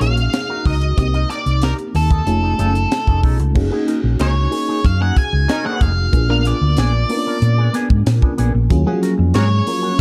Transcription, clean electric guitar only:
0.17 muted clean electric guitar stroke soft
0.33 muted clean electric guitar stroke soft
0.49 0.63 D#4 medium
0.49 0.63 F#4 medium
0.49 0.63 A#4 medium
0.66 0.76 D#4 medium
0.66 0.76 F#4 medium
0.66 0.77 A#4 medium
0.81 muted clean electric guitar stroke soft
0.98 muted clean electric guitar stroke soft
1.13 1.28 D#4 medium
1.13 1.28 A#4 medium
1.13 1.27 D#5 medium
1.30 1.41 D#4 medium
1.30 1.41 A#4 medium
1.30 1.41 D5 medium
1.46 muted clean electric guitar stroke soft
1.62 1.76 D#4 medium
1.62 1.76 A#4 medium
1.62 1.76 D5 medium
1.78 muted clean electric guitar stroke soft
1.95 muted clean electric guitar stroke soft
2.10 2.22 D#4 soft
2.10 2.21 A#4 soft
2.10 2.21 D#5 medium
2.27 muted clean electric guitar stroke soft
2.42 2.54 C#4 medium
2.42 2.54 D#4 medium
2.42 2.53 A4 medium
2.59 2.72 C#4 medium
2.59 2.73 D#4 medium
2.59 2.73 A4 medium
2.91 muted clean electric guitar stroke soft
3.07 3.18 C#4 soft
3.07 3.18 D#4 medium
3.07 3.18 A4 medium
3.23 3.37 C#4 medium
3.23 3.37 D#4 medium
3.23 3.37 A4 medium
3.56 muted clean electric guitar stroke soft
3.72 3.86 A#3 medium
3.72 3.85 D#4 medium
3.72 3.85 G#4 medium
3.87 3.98 A#3 medium
3.87 3.99 D#4 medium
3.87 3.99 A#4 medium
4.04 muted clean electric guitar stroke soft
4.20 4.33 A#3 medium
4.20 4.34 D#4 medium
4.20 4.34 G#4 medium
4.36 muted clean electric guitar stroke soft
4.52 muted clean electric guitar stroke soft
4.68 4.80 A#3 soft
4.68 4.79 D#4 medium
4.68 4.79 G#4 medium
4.85 muted clean electric guitar stroke soft
5.01 5.15 A#3 medium
5.01 5.14 D#4 medium
5.01 5.14 G#4 medium
5.33 muted clean electric guitar stroke soft
5.49 muted clean electric guitar stroke soft
5.65 5.79 A#3 medium
5.65 5.79 D#4 medium
5.65 5.78 G#4 medium
5.80 5.91 A#3 medium
5.80 5.92 D#4 medium
5.80 5.92 G#4 medium
5.97 muted clean electric guitar stroke soft
6.13 muted clean electric guitar stroke soft
6.29 6.43 B3 medium
6.29 6.43 D4 medium
6.29 6.43 A#4 medium
6.45 6.56 B3 medium
6.45 6.56 D4 medium
6.45 6.56 G#4 medium
6.62 muted clean electric guitar stroke soft
6.77 6.91 B3 medium
6.77 6.91 D4 medium
6.77 6.92 G#4 medium
6.94 muted clean electric guitar stroke soft
7.10 muted clean electric guitar stroke soft
7.26 7.37 B3 medium
7.26 7.37 D4 medium
7.26 7.36 A#4 medium
7.42 muted clean electric guitar stroke soft
7.58 7.69 B3 medium
7.58 7.69 D4 medium
7.58 7.68 G#4 medium
7.73 7.87 B3 medium
7.73 7.88 D4 medium
7.73 7.88 G#4 medium
8.06 muted clean electric guitar stroke soft
8.22 8.33 B3 soft
8.22 8.33 D4 medium
8.22 8.32 G#4 medium
8.38 8.51 B3 medium
8.38 8.52 D4 medium
8.38 8.52 G#4 medium
8.54 muted clean electric guitar stroke soft
8.70 muted clean electric guitar stroke soft
8.86 9.00 C#4 medium
8.86 9.00 F#4 medium
8.86 9.00 G#4 medium
9.02 9.13 C#4 medium
9.02 9.13 F#4 medium
9.02 9.13 A#4 medium
9.18 muted clean electric guitar stroke soft
9.34 9.48 C#4 medium
9.34 9.48 F#4 medium
9.34 9.48 G#4 loud
9.50 muted clean electric guitar stroke soft
9.67 muted clean electric guitar stroke soft
9.82 9.93 C#4 soft
9.82 9.93 F#4 medium
9.82 9.93 G#4 medium

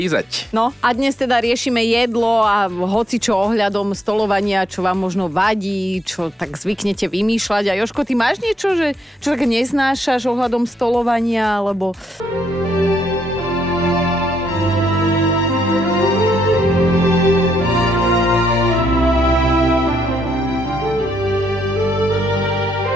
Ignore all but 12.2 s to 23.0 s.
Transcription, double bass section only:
12.29 13.27 F1 soft
13.39 14.33 F1 soft
14.45 15.38 G1 medium
15.50 16.41 G1 medium
16.54 17.49 F1 medium
17.61 18.59 A#1 medium
18.72 19.73 C2 medium
19.88 20.89 C2 soft
21.02 22.95 G1 soft

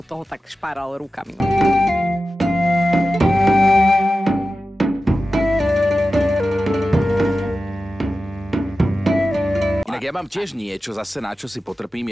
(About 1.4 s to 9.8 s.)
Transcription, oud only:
1.42 1.50 G4 medium
1.51 1.57 G4 medium
1.58 1.64 G4 medium
1.65 1.71 G4 medium
1.73 1.80 G4 medium
1.87 2.12 F4 medium
2.41 3.14 F4 medium
3.14 3.20 A4 medium
3.20 4.49 G4 medium
5.33 5.60 E4 medium
5.60 5.68 D4 medium
5.69 5.75 D4 soft
5.76 5.81 D4 medium
5.82 5.90 D4 medium
5.91 5.97 D4 medium
5.98 6.06 D4 soft
6.14 6.19 D4 medium
6.21 6.27 D4 medium
6.29 6.35 D4 medium
6.36 6.42 D4 soft
6.43 6.50 D4 soft
6.51 6.57 D4 soft
6.59 6.65 D4 soft
6.66 6.73 D4 soft
6.74 6.81 D4 medium
6.82 6.89 D4 soft
6.94 7.00 A#3 medium
7.02 7.08 A#3 soft
7.09 7.16 A#3 soft
7.17 7.24 A#3 soft
7.25 7.31 A#3 soft
7.32 7.37 A#3 soft
7.38 7.46 A#3 medium
9.06 9.34 E4 medium
9.34 9.55 D4 medium
9.55 9.61 F4 soft
9.62 9.83 E4 medium

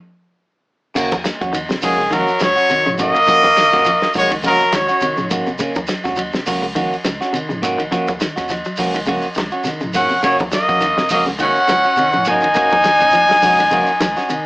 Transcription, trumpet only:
1.84 2.15 G#4 loud
2.13 2.42 A#4 medium
2.43 2.96 C#5 loud
3.02 4.12 D#5 loud
4.18 4.30 C#5 loud
4.46 4.72 A#4 loud
4.76 5.29 C#5 loud
9.96 10.23 F#5 medium
10.24 10.37 C#5 medium
10.55 11.08 D#5 loud
11.11 11.24 D#5 medium
11.41 12.23 F#5 loud
12.28 14.45 G#5 loud

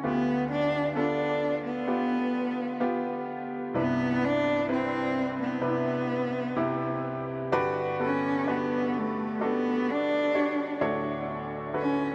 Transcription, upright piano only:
0.04 3.72 D2 medium
0.04 3.71 D3 medium
0.04 0.92 B3 medium
0.04 0.92 F4 medium
0.04 0.92 G4 medium
0.95 1.84 B3 medium
0.95 1.84 F4 medium
0.95 1.84 A4 medium
1.88 2.77 B3 medium
1.88 2.77 F4 medium
1.88 2.77 G4 medium
2.80 3.70 B3 medium
2.80 3.70 F4 medium
2.80 3.70 G4 medium
3.74 7.49 C2 medium
3.74 7.49 G2 medium
3.74 4.64 C3 medium
3.74 4.64 E4 medium
3.74 4.64 B4 medium
4.68 5.58 C4 medium
4.68 5.58 E4 medium
4.68 5.58 B4 medium
5.61 6.53 C3 medium
5.61 5.69 D4 soft
5.61 6.53 B4 medium
5.68 6.55 E4 medium
6.56 7.48 C3 medium
6.56 7.48 E4 medium
6.56 7.48 G4 medium
7.52 10.78 G2 medium
7.52 10.78 D3 medium
7.52 7.98 D4 loud
7.52 7.98 F#4 loud
7.52 7.98 G4 loud
7.52 7.98 B4 loud
7.99 8.45 B3 medium
7.99 8.45 F#4 medium
7.99 8.45 G4 medium
7.99 8.45 A4 medium
8.47 9.37 D4 medium
8.47 9.37 F#4 medium
8.47 9.37 G4 medium
8.47 9.37 B4 medium
9.41 10.30 D4 medium
9.41 10.30 F#4 medium
9.41 10.30 G4 medium
9.41 10.30 A4 medium
10.34 10.80 D4 medium
10.34 10.80 F#4 medium
10.34 10.82 G4 medium
10.34 10.80 C#5 medium
10.81 12.15 D2 medium
10.81 12.15 A2 medium
10.81 11.70 D4 medium
10.81 11.70 F#4 medium
10.81 11.71 A4 medium
10.81 11.70 C#5 medium
11.74 12.15 D3 medium
11.74 12.15 F#4 medium
11.74 12.15 A4 medium
11.74 12.15 B4 medium

